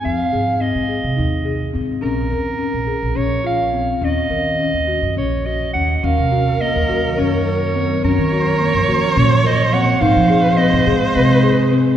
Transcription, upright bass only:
\new Staff \with { instrumentName = "Upright bass" } { \clef bass \time 7/8 \key ees \dorian \tempo 4 = 106 f,16 r16 aes,8. aes,8 c16 ees,4 aes,8 | bes,,8 ees,8 r16 bes,,16 r16 bes,,16 bes,,4. | ees,16 r16 ees8. ees,8 ges,16 bes,,4 ees,8 | ees,16 c4 ees,16 ees,16 r16 ges,4. |
ges,16 ees4 ges,16 ges,16 r16 bes,4. | aes,16 f4 aes,16 aes,16 r16 c4. | }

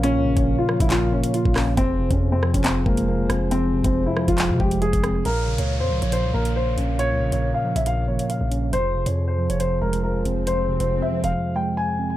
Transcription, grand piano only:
\new Staff \with { instrumentName = "Grand piano" } { \time 4/4 \key bes \dorian \tempo 4 = 138 des'8. des'8 f'8 e'16 f'8 des'8 f'8 r8 | c'8. des'8 c'8 des'16 c'8 bes8 bes8 r8 | c'8. c'8 e'8 f'8. g'8 aes'4 | bes'8. des''8 c''8 des''16 c''8 bes'8 c''8 r8 |
des''8. des''8 f''8 e''16 f''8 des''8 f''8 r8 | c''8. des''8 c''8 des''16 c''8 bes'8 bes'8 r8 | c''8. c''8 e''8 f''8. g''8 aes''4 | }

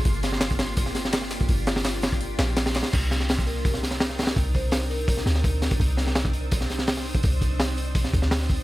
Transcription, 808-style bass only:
\new Staff \with { instrumentName = "808-style bass" } { \clef bass \time 4/4 \key c \minor \tempo 4 = 167 g,,1 | g,,2~ g,,8 bes,,4 r8 | c,1 | c,2~ c,8 d,4 r8 |
c,1 | c,2~ c,8 d,4 r8 | }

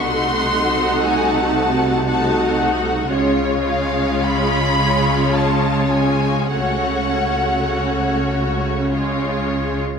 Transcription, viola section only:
\new Staff \with { instrumentName = "Viola section" } { \time 3/4 \key cis \phrygian \tempo 4 = 54 <a ees'>2 <a ees'>4 | <gis cis'>2. | <a cis'>2 <gis cis'>4 | }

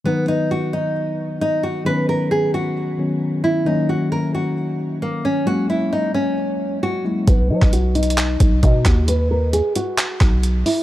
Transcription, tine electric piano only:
\new Staff \with { instrumentName = "Tine electric piano" } { \time 4/4 \key b \major \tempo 4 = 133 <dis fis b dis'>1 | <dis fis b cis'>2~ <dis fis b cis'>8 <dis fis b cis'>4. | <dis fis ais cis'>1 | <fis gis ais cis'>2.~ <fis gis ais cis'>8 <fis gis ais e'>8 |
r1 | r1 | }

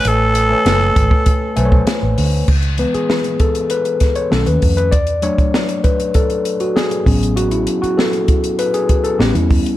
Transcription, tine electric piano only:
<<
  \new Staff \with { instrumentName = "Tine electric piano" } { \time 4/4 \key a \major \tempo 4 = 98 <a b' cis'' gis''>8 r16 <a b' cis'' gis''>4. r16 <a b' c'' cis'' gis''>4~ <a b' c'' cis'' gis''>16 r16 | r8 b'16 gis'8. a'8 b'8. cis''16 a'16 b'8 b'16 | d''8 cis''4 b'8 a'8. fis'16 gis'4 | fis'16 e'8 fis'16 a'4 b'16 gis'8 a'16 g'16 e'8. | }
  \new Staff \with { instrumentName = "Tine electric piano" } { \time 4/4 \key a \major r1 | r8 <e gis b>8 r2 <dis a cis'>4 | r8 <fis a d'>2. <fis b cis'>8~ | <fis b cis'>2. <g b cis'>4 | }
>>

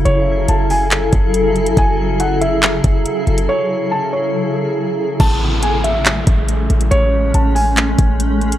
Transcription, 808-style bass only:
\new Staff \with { instrumentName = "808-style bass" } { \clef bass \time 4/4 \key a \major \tempo 4 = 140 fis,,4 fis,,4. fis,,4. | fis,,2~ fis,,8 fis,,8 r8 fis,,8 | r1 | a,,2~ a,,8 a,,4 a,,8 |
a,,4 a,,4. a,,4. | }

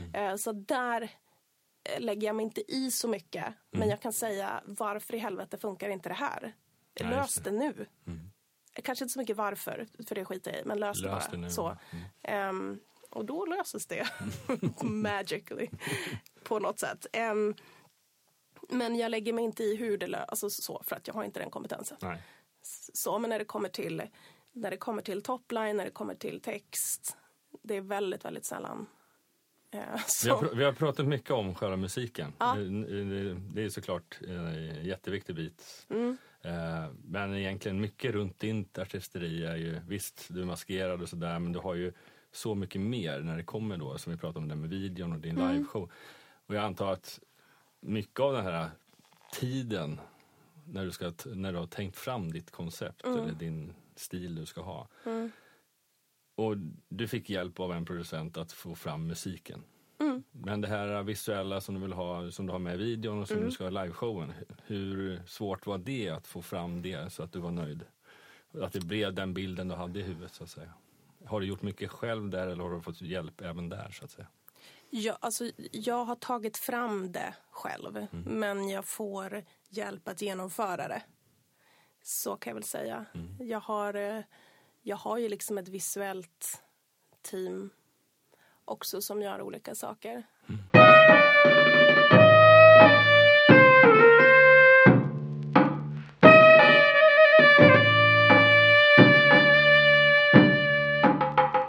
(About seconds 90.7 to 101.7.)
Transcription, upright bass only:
\new Staff \with { instrumentName = "Upright bass" } { \clef bass \time 4/4 \tempo 4 = 88 d,8 r4. a,,2 | d,2 d,2 | d,8 r4. a,,2 | d,2 d,2 | }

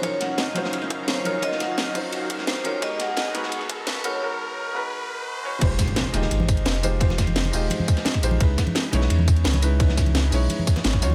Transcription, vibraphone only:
\new Staff \with { instrumentName = "Vibraphone" } { \time 4/4 \key f \phrygian \tempo 4 = 172 des''8 ges''8 ees''8 r4 r16. des''32 c''8 des''8 | ees''8 ges''8 ees''8 r4. c''8 des''8 | ees''8 ges''8 ees''8 r4. ces''8 des''8 | r1 |
r1 | r1 | r1 | r1 | }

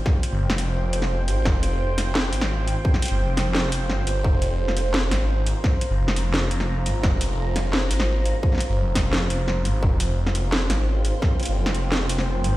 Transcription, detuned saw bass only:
\new Staff \with { instrumentName = "Detuned saw bass" } { \clef bass \time 4/4 \key f \minor \tempo 4 = 172 r8. g,,16 f,,4. f,,8 f,,8 aes,,8 | f,,2~ f,,8 aes,,4~ aes,,16 r16 | r8. g,,16 f,,4. f,,8 g,,8 g,,8 | f,,2~ f,,8 aes,,4~ aes,,16 r16 |
r8. g,,16 f,,4. f,,8 f,,8 aes,,8 | f,,2~ f,,8 aes,,4~ aes,,16 r16 | r8. g,,16 f,,4. f,,8 f,,8 aes,,8 | f,,2~ f,,8 aes,,4~ aes,,16 r16 |
r8. g,,16 f,,4. f,,8 f,,8 aes,,8 | }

